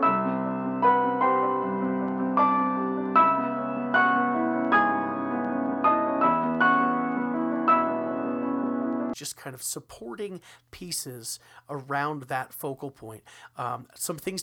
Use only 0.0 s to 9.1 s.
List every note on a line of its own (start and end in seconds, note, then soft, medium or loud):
0.03 1.59 C2 medium
0.03 0.80 E5 medium
0.03 0.80 B5 medium
0.03 0.83 E6 medium
0.25 0.57 C4 medium
0.45 0.65 D4 soft
0.64 0.96 C4 soft
0.82 1.04 D4 soft
0.82 1.21 B4 medium
0.82 1.21 F#5 medium
0.82 1.22 B5 medium
1.04 1.35 C4 medium
1.21 1.54 G4 medium
1.21 2.36 C5 medium
1.21 2.36 G5 medium
1.21 2.39 C6 medium
1.42 1.74 D4 soft
1.62 1.94 G2 medium
1.81 2.13 C4 medium
2.01 2.21 D4 soft
2.20 2.52 C4 medium
2.37 2.60 D4 soft
2.37 3.14 D5 medium
2.37 3.14 A5 medium
2.37 3.17 D6 loud
2.59 2.91 C4 soft
2.77 3.10 G4 soft
2.97 3.18 D4 medium
3.16 4.70 C#2 medium
3.16 3.92 E5 medium
3.16 3.92 B5 medium
3.16 3.96 E6 loud
3.37 3.69 B3 medium
3.57 3.77 C#4 soft
3.76 4.08 B3 medium
3.94 4.16 C#4 soft
3.94 4.70 F#5 medium
3.94 4.70 C#6 medium
3.94 4.73 F#6 loud
4.15 4.47 B3 medium
4.34 4.66 E4 medium
4.53 4.85 C#4 soft
4.72 5.05 G#2 medium
4.72 5.81 G#5 medium
4.72 5.81 D#6 medium
4.72 5.85 G#6 loud
4.92 5.23 B3 soft
5.11 5.30 C#4 soft
5.30 5.60 B3 medium
5.50 5.68 C#4 medium
5.68 5.98 B3 medium
5.84 6.17 E4 medium
5.84 6.21 D#5 medium
5.84 6.21 A5 medium
5.84 6.23 D#6 medium
6.07 6.25 C#4 medium
6.21 7.66 E2 medium
6.21 6.58 E5 medium
6.21 6.59 B5 medium
6.21 6.60 E6 medium
6.43 6.73 B3 medium
6.60 6.81 C#4 soft
6.60 7.66 F#5 medium
6.60 7.66 C#6 medium
6.60 7.69 F#6 loud
6.80 7.09 B3 medium
6.98 7.16 C#4 soft
7.17 7.45 B3 medium
7.34 7.63 E4 medium
7.52 7.80 D4 medium
7.68 7.99 B2 medium
7.68 8.39 E5 medium
7.68 8.39 B5 medium
7.68 8.42 E6 loud
7.87 8.17 B3 soft
8.05 8.24 C#4 soft
8.25 8.55 B3 soft
8.43 8.62 C#4 soft
8.63 8.93 B3 soft
8.82 9.11 E4 soft
9.00 9.13 D4 soft